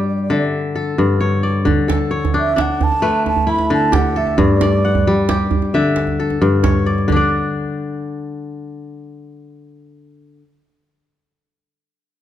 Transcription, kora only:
0.00 0.97 G2 medium
0.00 0.35 G3 medium
0.00 1.25 G4 medium
0.00 0.26 D5 medium
0.00 0.35 F#5 medium
0.30 1.64 D3 medium
0.30 1.33 E5 medium
0.76 1.88 A4 medium
0.98 1.71 G2 medium
1.20 2.10 C#5 medium
1.43 2.17 D5 medium
1.65 3.69 D3 medium
1.88 3.20 A4 medium
2.11 3.25 C#5 medium
2.34 2.56 D4 medium
2.56 4.24 D4 medium
3.02 5.02 A3 medium
3.02 4.25 B4 medium
3.47 5.03 E4 medium
3.70 4.43 D3 medium
3.92 4.91 G4 medium
4.16 5.48 A4 medium
4.38 6.40 G2 medium
4.62 5.73 D5 medium
4.85 5.81 F#5 medium
5.07 5.79 G3 medium
5.29 6.70 G4 medium
5.74 7.07 D3 medium
5.74 6.77 E5 medium
6.20 7.51 A4 medium
6.42 7.15 G2 medium
6.63 7.78 C#5 medium
6.86 7.16 D5 medium
7.08 10.41 D3 medium
7.12 10.45 D4 medium
7.12 10.49 D5 medium

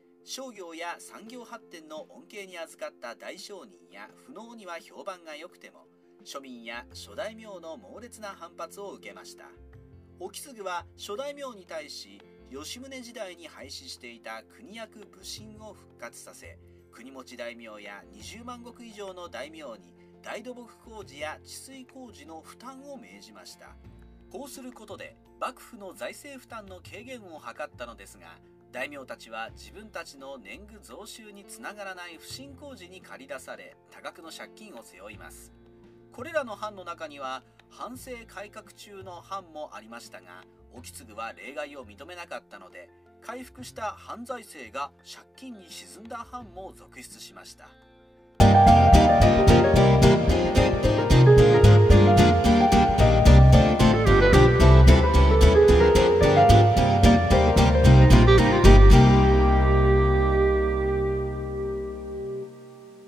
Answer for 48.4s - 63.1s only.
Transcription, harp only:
48.40 49.48 A#4 medium
48.40 49.01 D5 medium
48.40 48.66 F5 medium
48.40 48.54 G5 medium
48.54 48.76 G5 loud
48.66 48.86 F5 medium
48.77 50.32 G5 medium
48.87 50.53 F5 medium
48.95 49.15 D#5 medium
49.09 49.28 D5 medium
49.22 49.83 D#5 loud
49.38 51.32 G4 medium
49.49 50.98 A#4 medium
49.64 49.83 C#5 medium
49.77 50.57 D5 medium
50.57 51.90 D5 medium
50.84 50.90 C5 medium
50.98 51.54 A#4 medium
51.26 52.66 G#4 medium
51.54 53.66 A#4 medium
51.90 53.05 D5 medium
52.07 53.73 F5 medium
52.60 54.16 G5 loud
52.99 53.33 D#5 medium
53.27 53.53 D5 medium
53.54 55.39 D5 medium
54.89 55.09 C5 medium
55.03 55.86 B4 medium
55.30 55.61 A4 medium
55.55 57.82 G#4 medium
55.80 57.47 A#4 medium
56.21 57.05 D5 medium
56.36 58.03 F5 medium
57.05 58.90 D5 loud
57.32 57.74 C5 medium
57.48 59.60 A#4 medium
57.75 59.72 C5 medium

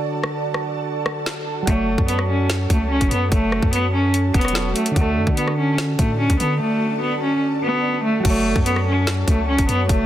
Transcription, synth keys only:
0.00 1.61 D3 medium
0.00 1.63 D4 medium
0.00 1.64 F#4 medium
0.00 1.66 A4 medium
1.62 4.49 F#3 medium
1.62 4.50 F#4 medium
1.69 4.52 A4 medium
1.69 4.54 C#5 medium
4.53 4.95 F#3 medium
4.53 4.96 F#4 soft
4.53 4.97 A4 soft
4.58 4.97 C#5 medium
4.91 8.18 D3 medium
4.91 8.20 D4 medium
4.98 8.22 F#4 medium
4.98 8.23 A4 medium
8.20 10.06 F#3 medium
8.20 10.06 F#4 medium
8.27 10.06 A4 medium
8.27 10.06 C#5 medium

